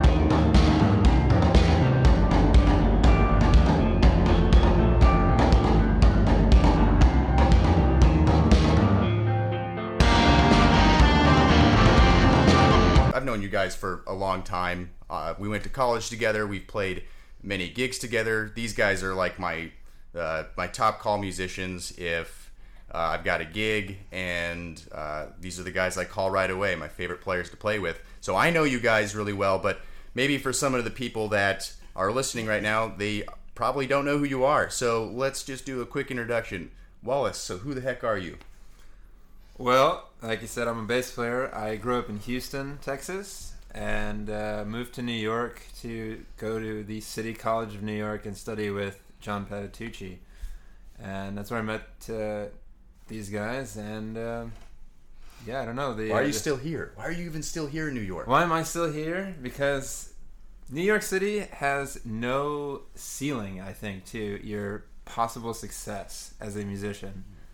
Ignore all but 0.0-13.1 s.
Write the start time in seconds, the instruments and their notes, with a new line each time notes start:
0.04 fingered electric bass D#2, clean electric guitar D#3, kick, floor tom
0.30 fingered electric bass D#2, clean electric guitar A#3, floor tom, mid tom
0.55 fingered electric bass D#2, clean electric guitar D#3, kick, snare
0.68 floor tom
0.80 fingered electric bass G2, clean electric guitar A#3, mid tom
1.05 fingered electric bass C2, clean electric guitar C3, kick, floor tom
1.30 fingered electric bass F2, clean electric guitar C4, mid tom
1.42 floor tom
1.55 fingered electric bass E2, clean electric guitar E3, kick, snare
1.68 floor tom
1.81 fingered electric bass C3, clean electric guitar G3
2.05 fingered electric bass G1, clean electric guitar G2, kick, floor tom
2.31 fingered electric bass G1, clean electric guitar D3, floor tom
2.54 fingered electric bass G1, clean electric guitar G3, kick
2.67 floor tom
2.82 fingered electric bass G1, clean electric guitar A#3
3.04 fingered electric bass G1, clean electric guitar G4, kick, floor tom
3.30 fingered electric bass G1, clean electric guitar D4
3.41 floor tom
3.54 fingered electric bass D#2, clean electric guitar G3, kick
3.66 floor tom
3.79 fingered electric bass F1, clean electric guitar F3
4.03 fingered electric bass F1, clean electric guitar F3, kick, floor tom
4.26 fingered electric bass F1, clean electric guitar A3, floor tom
4.53 fingered electric bass F1, clean electric guitar F3, kick
4.63 floor tom
4.78 fingered electric bass A#1, clean electric guitar A3
5.01 fingered electric bass F1, clean electric guitar G4, kick, floor tom
5.29 fingered electric bass A#1, clean electric guitar C4
5.39 floor tom
5.52 fingered electric bass A1, clean electric guitar F3, kick
5.64 floor tom
5.78 fingered electric bass G1, clean electric guitar G2
6.02 fingered electric bass G1, clean electric guitar G2, kick, floor tom
6.27 fingered electric bass G1, clean electric guitar D3, floor tom
6.52 fingered electric bass G1, clean electric guitar G3, kick
6.64 floor tom
6.78 fingered electric bass G1, clean electric guitar A#3
7.01 fingered electric bass C2, clean electric guitar C3, kick, floor tom
7.28 fingered electric bass C2, clean electric guitar C4
7.38 floor tom
7.52 fingered electric bass F2, clean electric guitar E3, kick
7.64 floor tom
7.77 fingered electric bass C2, clean electric guitar G3
8.02 fingered electric bass D#2, clean electric guitar D#3, kick, floor tom
8.27 fingered electric bass D#2, clean electric guitar A#3, floor tom, mid tom
8.51 fingered electric bass D#2, clean electric guitar D#3, kick, snare
8.64 floor tom
8.77 fingered electric bass G2, clean electric guitar A#3, mid tom
9.02 clean electric guitar F3
9.27 clean electric guitar C4
9.52 clean electric guitar F3
9.77 clean electric guitar A3
10.00 fingered electric bass G1, distorted electric guitar G2 D3 G3, clean electric guitar G2 D3 G3 A#3 D4, lead electric guitar A#3, kick, floor tom, crash
10.04 clean electric guitar G4, lead electric guitar A#4
10.12 floor tom
10.26 fingered electric bass C2, distorted electric guitar G2 D3, floor tom
10.39 floor tom
10.49 fingered electric bass G1, clean electric guitar G2 D3 G3 A#3 D4 G4, distorted electric guitar G2 D3, snare
10.62 floor tom
10.73 fingered electric bass G1, distorted electric guitar G2 D3 G3, clean electric guitar A#3 D4 G4, lead electric guitar D#4, floor tom
10.78 clean electric guitar G3, lead electric guitar D#5
11.00 fingered electric bass D2, distorted electric guitar G2 D3, lead electric guitar D4 D5, kick, floor tom
11.24 distorted electric guitar G2 D3, clean electric guitar G3 A#3 D4 G4, lead electric guitar C4 C5, floor tom
11.37 floor tom
11.48 fingered electric bass D#2, distorted electric guitar G2 D3 G3, clean electric guitar G3 A#3 D4 G4, lead electric guitar A#3 A#4
11.61 mid tom
11.73 fingered electric bass F1, distorted electric guitar F2 C3 F3, lead electric guitar A3 A4, clean electric guitar A3 C4 G4, mid tom
11.78 clean electric guitar F3
11.86 lead electric guitar A#3 A#4, floor tom, mid tom
11.97 fingered electric bass F1, distorted electric guitar F2 C3 F3, clean electric guitar F3 A3 C4, lead electric guitar C4 C5, kick, floor tom
12.02 clean electric guitar G4
12.10 floor tom
12.22 distorted electric guitar F2 C3, floor tom
12.33 floor tom
12.47 fingered electric bass F2, distorted electric guitar F2 C3, clean electric guitar F3 A3 C4 G4, snare
12.58 floor tom
12.71 fingered electric bass F1, distorted electric guitar F2 C3 F3, clean electric guitar C4 G4, floor tom
12.76 clean electric guitar A3
12.95 fingered electric bass A#1, distorted electric guitar F2 C3, kick, floor tom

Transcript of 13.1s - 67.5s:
I've known you guys for a long time. Uh, we went to college together. We've played many gigs together. These guys are like my uh, my top call musicians. If uh, I've got a gig, and uh, these are the guys I call right away. My favorite players to play with. So I know you guys really well. But maybe for some of the people that are listening right now, they probably don't know who you are. So let's just do a quick introduction. Wallace, so who the heck are you? Well, like you said, I'm a bass player. I grew up in Houston, Texas, and uh, moved to New York to go to the City College of New York and study with John Patitucci. And that's where I met uh, these guys. And uh, yeah, I don't know. Why are you the, still here? Why are you even still here in New York? Why am I still here? Because New York City has no ceiling, I think, to your possible success as a musician.